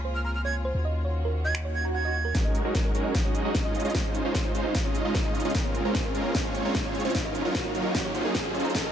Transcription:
Already playing: C#2 C#3 A#3 C4 F4 G#4
0.05 C5
0.15 F6
0.25 A#5 F6
0.35 F6
0.45 C#5 G#6
0.65 C5
0.75 D#2 D#3 C#4 F#4
0.85 D#5
1.05 C#5
1.25 A#4
1.45 D#5 G#6
1.55 finger snap, swell
1.65 C#5
1.75 G#6
1.85 A#5
1.95 F#5 G#6
2.05 D#5
2.25 A#4
2.35 F#3 G#3 C#4 D#4 F#4 G#4 A#4, kick, snare, closed hi-hat, riser
2.45 D#5
2.55 closed hi-hat
2.65 G#3 C#4 D#4 F#4 A#4 C#5
2.75 kick, snare, closed hi-hat
2.85 A#4
2.95 G#3 C#4 D#4 F#4 A#4, closed hi-hat
3.05 D#5
3.15 kick, snare, closed hi-hat
3.25 G#3 C#4 D#4 F#4 C#5 D#5
3.35 closed hi-hat
3.45 G#3 C#4 D#4 F#4 D#5 A#5
3.55 kick, snare, closed hi-hat
3.65 G#3 C#4 D#4 F4 D#5
3.75 C#2 C#3 G#3 C4 D#4 F4, closed hi-hat
3.80 closed hi-hat
3.85 G#3 C#4 D#4 F4 C#5 D#5, closed hi-hat
3.90 closed hi-hat
3.95 C5, kick, snare, closed hi-hat
4.05 D#5
4.15 closed hi-hat
4.25 G#3 C#4 D#4 F4 C5 C#5
4.35 kick, snare, closed hi-hat
4.45 C5
4.55 G#3 C#4 D#4 F4 C5, closed hi-hat
4.65 D#5
4.75 kick, snare, closed hi-hat
4.85 G#3 C#4 D#4 F4 C#5 D#5
4.95 closed hi-hat
5.05 G#3 C#4 D#4 F4 D#5 C6
5.15 kick, snare, closed hi-hat
5.25 G#3 C#4 D#4 F4 D#5
5.35 closed hi-hat
5.40 closed hi-hat
5.45 G#3 C#4 D#4 F4 C#5 D#5, closed hi-hat
5.50 closed hi-hat
5.55 C#2 A#3 G#4 A#4, kick, snare, closed hi-hat
5.65 C#5
5.75 closed hi-hat
5.85 G#3 C4 C#4 F4 A#4 C5
5.95 kick, snare, closed hi-hat
6.05 A#4
6.15 G#3 C4 C#4 F4 A#4, closed hi-hat
6.25 C#5
6.35 kick, snare, closed hi-hat
6.45 G#3 C4 C#4 F4 C5 C#5
6.55 closed hi-hat
6.65 G#3 C4 C#4 F4 C#5 A#5
6.75 kick, snare, closed hi-hat
6.85 G#3 C4 C#4 F4 C#5
6.95 closed hi-hat
7.00 closed hi-hat
7.05 G#3 C4 C#4 F4 C5 C#5, closed hi-hat
7.10 closed hi-hat
7.15 D#2 D#3 F#3 A#3 C#4 D#4 F4 F#4 A#4, kick, snare, closed hi-hat
7.25 D#5
7.35 closed hi-hat
7.45 F#3 C#4 D#4 F4 A#4 C#5
7.55 kick, snare, closed hi-hat
7.65 A#4
7.75 F#3 C#4 D#4 F4 A#4, closed hi-hat
7.85 D#5
7.95 kick, snare, closed hi-hat
8.05 F#3 C#4 D#4 F4 C#5
8.15 F#3 C#4 D#4 F4 C5, closed hi-hat
8.25 F#3 C#4 D#4 F4 G#4 A#4
8.35 kick, snare, closed hi-hat
8.45 F#3 C#4 D#4 F4 C5 F5
8.55 C#5, closed hi-hat
8.60 closed hi-hat
8.65 A#5, closed hi-hat
8.70 closed hi-hat
8.74 F#3 G#3 C#4 D#4 F#4 G#4 A#4, kick, snare, closed hi-hat
8.85 D#5

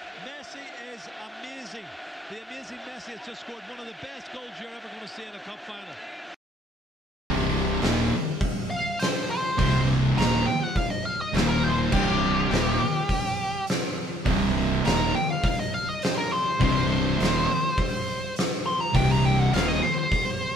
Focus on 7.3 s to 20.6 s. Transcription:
Already playing: C1 C2 G2 C3
7.82 D#1 D#2 A#2 D#3, snare, open hi-hat
8.41 kick, open hi-hat
8.70 F5
8.99 C5, snare, open hi-hat
9.31 C5
9.57 C1 C2 G2 C3 C5, kick, open hi-hat
10.17 D#1 D#2 A#2 D#3 A#5, open hi-hat
10.21 snare
10.46 G5
10.63 F#5
10.76 F5, kick, open hi-hat
10.90 D#5
11.05 F5
11.21 D#5
11.33 D#1 D#2 A#2 D#3 C5, snare, open hi-hat
11.48 A#4
11.64 C5
11.92 C1 C2 G2 C3 G4, kick, crash
12.50 D#1 D#2 A#2 D#3, snare, open hi-hat
13.09 kick, open hi-hat
13.67 snare, open hi-hat
14.25 C1 C2 G2 C3, kick, open hi-hat
14.84 D#1 D#2 A#2 D#3 A#5, snare, open hi-hat
15.15 G5
15.30 F5
15.44 F5, kick, open hi-hat
15.60 D#5
15.74 F5
15.89 D#5
16.02 C5, snare, open hi-hat
16.18 A#4
16.32 C5
16.60 C1 C2 G2 C3 C5, kick, open hi-hat
17.18 D#1 D#2 A#2 D#3, open hi-hat
17.23 snare
17.78 kick, open hi-hat
18.36 snare, open hi-hat
18.66 C6
18.80 A#5
18.94 C1 C2 G2 C3 G5, kick, open hi-hat
19.10 A#5
19.25 G5
19.39 F#5
19.52 D#1 D#2 A#2 D#3 F5, open hi-hat
19.56 snare
19.68 D#5
19.83 C5
20.12 kick, open hi-hat

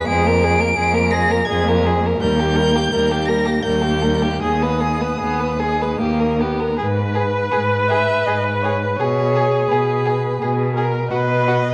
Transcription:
0.07 F2 G#3 G#4 D7
0.24 A#3 A#4
0.41 G#3 G#4
0.59 A#3 A#4
0.76 F2 G#3 G#4
0.92 A#3 A#4
1.10 G#3 G#4 A#6
1.29 A#3 A#4
1.45 F2 G#3 G#4 G#6
1.64 A#3
1.68 A#4
1.83 G#3 G#4
2.00 A#3
2.06 A#4
2.18 D#2 G3 A#4 G6
2.36 A#3 G4
2.54 G3 A#4
2.72 A#3 G4
2.91 D#2 G3 A#4
3.10 A#3 G4
3.26 G3 A#4 A#6
3.46 A#3 G4
3.63 D#2 G3 A#4 G6
3.82 A#3 G4
4.02 G3 A#4
4.22 A#3 G4
4.41 D#2 G#3 G#4 D#6
4.62 B3 B4
4.81 G#3 G#4
5.01 B3 B4
5.19 D#2 B3 G#4
5.40 B4
5.59 G#3 G#4
5.82 B4
5.99 D#2 A#3 G4
6.20 A#4
6.39 B3 G4
6.60 A#4
6.77 G#2 G#4 B4
7.15 G#4
7.51 G#2 G#4
7.88 G#4 E5
8.25 G#2 G#4 D#5
8.44 B4
8.62 G#4 C#5
8.82 B4
8.96 B2 G#4 C#5
9.36 G#4
9.68 B2 G#4 B4
10.06 G#4
10.40 B2 G#4
10.75 G#4 A#4
11.08 F#4 B4 D#5
11.12 B2
11.47 F#4

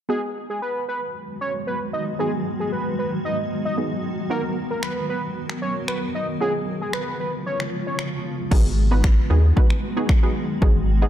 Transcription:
0.09 D#3 F#3 G#3 B3 D#4 F#4 G#4
0.50 G#4
0.62 B4
0.88 B4
1.41 C#5
1.67 B4
1.93 D#5
2.19 B3 D#4 F#4 G#4
2.60 G#4
2.72 B4
2.99 B4
3.25 D#5
3.65 D#5
3.78 B3 D#4 F#4 G#4
4.30 F#3 B3 D#4 F#4 A#4
4.71 A#4
4.83 B4, finger snap
5.09 B4
5.50 finger snap
5.62 C#5
5.88 B4, finger snap
6.15 D#5
6.40 C#3 F3 G#3 B3 C#4 F4 G#4
6.82 G#4
6.93 B4, finger snap
7.20 B4
7.46 C#5
7.60 finger snap
7.87 C#5
7.99 finger snap
8.51 G#1 D#3 F#3 G#3 B3 D#4 F#4 G#4, kick, crash
8.65 G#1
8.91 B3 D#4 F#4 B4
9.04 finger snap, kick
9.30 D#2 B3 D#4 F#4 G#4
9.56 B3 D#4 F#4 B4, kick
9.70 finger snap
9.97 B3 D#4 F#4 G#4
10.09 finger snap, kick
10.23 B3 D#4 F#4 G#4
10.62 G#1 B3 D#4 F#4 G#4, kick
10.76 G#1
11.02 B3 D#4 F#4 G#4

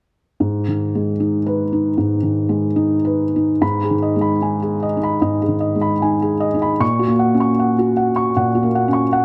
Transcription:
0.40 G#2
0.68 D#3
0.95 G#3
1.20 D#4
1.46 B4
1.72 D#4
1.98 G#2
2.23 D#3
2.49 G#3
2.76 D#4
3.05 B4
3.36 D#4
3.61 G#2 B5
3.83 G#4
3.90 D#3
4.02 D#5
4.16 G#3
4.21 B5
4.42 D#4 G#5
4.62 G#4
4.83 D#5
4.97 D#4
5.03 B5
5.21 G#2 D#5
5.42 G#4
5.48 D#3
5.60 D#5
5.75 G#3
5.81 B5
6.02 D#4 G#5
6.22 G#4
6.40 D#5
6.54 D#4
6.62 B5
6.80 A#2 C#6
6.99 F#4
7.08 A#3
7.19 F#5
7.34 C#4
7.40 C#6
7.59 F#5
7.79 F#4
7.97 F#5
8.16 C#6
8.36 A#2 F#5
8.55 F#4
8.63 A#3
8.75 F#5
8.88 C#4
8.93 C#6
9.13 F#5

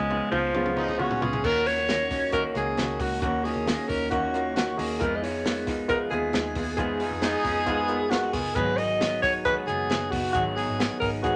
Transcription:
Already playing: F3 G#3 B3 C#4 D#4 F4 G#4
0.00 C#2
0.09 C#3 G#3 B3 C#4 F4 G#4, high tom
0.31 C#2 F3 G#3 B3 C#4 F4, high tom
0.45 C#4
0.54 C#3 G#3 B3 C#4 F4, mid tom
0.66 mid tom
0.77 B3 C#4 D#4 F4 G#4, mid tom
0.89 mid tom
0.98 C#3 G#3 B3 C#4 F4 F#4, mid tom
1.11 floor tom
1.21 C#2 B3 C#4 F4 G#4, floor tom
1.33 floor tom
1.43 D#2 D#3 A#3 C#4 D#4 F#4 A#4, kick, crash
1.65 A#3 B3 C#4 D#4 F4 F#4 C#5, hi-hat pedal, open hi-hat
1.79 C#4
1.88 D#3 A#3 C#4 D#4 F#4, snare, hi-hat pedal, open hi-hat
2.10 A#3 C#4 D#4 F#4, kick, snare, hi-hat pedal, open hi-hat
2.32 D#3 A#3 C#4 D#4 F#4 A#4, kick, hi-hat pedal, open hi-hat
2.54 C#2 A#3 C#4 D#4 F#4 G#4, hi-hat pedal, open hi-hat
2.77 C#2 D#3 A#3 C#4 D#4 F#4, snare, hi-hat pedal, open hi-hat
2.99 C#2 A#3 C#4 D#4 F#4, kick, hi-hat pedal, open hi-hat
3.22 D#2 D#3 A#3 C#4 D#4 F#4, kick, hi-hat pedal, open hi-hat
3.44 A#3 C#4 D#4 F4 F#4 G#4, hi-hat pedal, open hi-hat
3.56 D#2
3.65 D#3 A#3 C#4 D#4 F4 F#4, snare, hi-hat pedal, open hi-hat
3.88 D#2 A#3 C#4 D#4 F#4 A#4, kick, hi-hat pedal, open hi-hat
4.10 D#3 A#3 C#4 D#4 F#4, kick, hi-hat pedal, open hi-hat
4.34 A#3 C#4 D#4 F4, hi-hat pedal, open hi-hat
4.54 D#3 A#3 C#4 D#4 F#4, snare, hi-hat pedal, open hi-hat
4.77 D#2 A#3 C#4 D#4 F#4 G#4, hi-hat pedal, open hi-hat
4.99 F2 F3 G#3 B3 D#4 F4 G#4 A#4 B4, kick, hi-hat pedal, open hi-hat
5.16 D#5
5.22 B3 D#4 F4 G#4 B4 C#5, hi-hat pedal, open hi-hat
5.44 G#3 B3 D#4 F4 A#4 B4, snare, hi-hat pedal, open hi-hat
5.67 B3 D#4 F4 G#4, kick, snare, hi-hat pedal, open hi-hat
5.88 F3 G#3 B3 D#4 F4 G#4 A#4 B4, kick, hi-hat pedal, open hi-hat
6.10 D#2 B3 D#4 F4 G#4, hi-hat pedal, open hi-hat
6.33 D#2 G#3 B3 D#4 F4 G#4 B4, snare, hi-hat pedal, open hi-hat
6.55 D#2 B3 D#4 F4 G#4 B4, kick, hi-hat pedal, open hi-hat
6.77 F2 F3 G#3 B3 D#4 F4 G#4 B4, kick, hi-hat pedal, open hi-hat
7.00 B3 D#4 F4 G#4 B4, hi-hat pedal, open hi-hat
7.11 F2
7.22 G#3 B3 D#4 F4 G#4 B4, snare, hi-hat pedal, open hi-hat
7.44 F2 B3 C#4 D#4 F4 G#4, kick, hi-hat pedal, open hi-hat
7.57 D#4
7.66 F3 G#3 B3 D#4 F4 G#4 B4, kick, hi-hat pedal, open hi-hat
7.88 B3 D#4 F4 A#4, hi-hat pedal, open hi-hat
8.10 G#3 B3 D#4 F4 F#4 A#4, snare, hi-hat pedal, open hi-hat
8.14 B4
8.23 G#4
8.33 F#1 B3 D#4 F4 G#4 B4, kick, hi-hat pedal, open hi-hat
8.55 G#1 G#2 D#3 F#3 B3 D#4 F#4 G#4 B4, kick, hi-hat pedal, open hi-hat
8.77 F#3 B3 D#4 F#4 A#4 D#5, hi-hat pedal, open hi-hat
9.00 D#3 F#3 B3 D#4 F#4 G#4, snare, hi-hat pedal, open hi-hat
9.22 B3 D#4 F#4 G#4 C#5, kick, snare, hi-hat pedal, open hi-hat
9.45 G#2 D#3 F#3 B3 D#4 F#4 G#4 B4, kick, hi-hat pedal, open hi-hat
9.57 G#4
9.67 F#1 B3 D#4 F#4 G#4, hi-hat pedal, open hi-hat
9.90 F#1 D#3 F#3 B3 D#4 F#4 G#4, snare, hi-hat pedal, open hi-hat
10.10 F#1 B3 D#4 F#4 B4, kick, hi-hat pedal, open hi-hat
10.15 F#3
10.33 G#1 G#2 D#3 F#3 B3 D#4 F#4 G#4, kick, hi-hat pedal, open hi-hat
10.56 B3 D#4 F#4 G#4, hi-hat pedal, open hi-hat
10.68 G#1
10.78 D#3 F#3 B3 D#4 F#4 G#4, snare, hi-hat pedal, open hi-hat
11.00 G#1 B3 D#4 F#4 G#4 A#4, kick, hi-hat pedal, open hi-hat
11.22 G#2 D#3 F#3 B3 D#4 F#4 G#4, kick, hi-hat pedal, open hi-hat

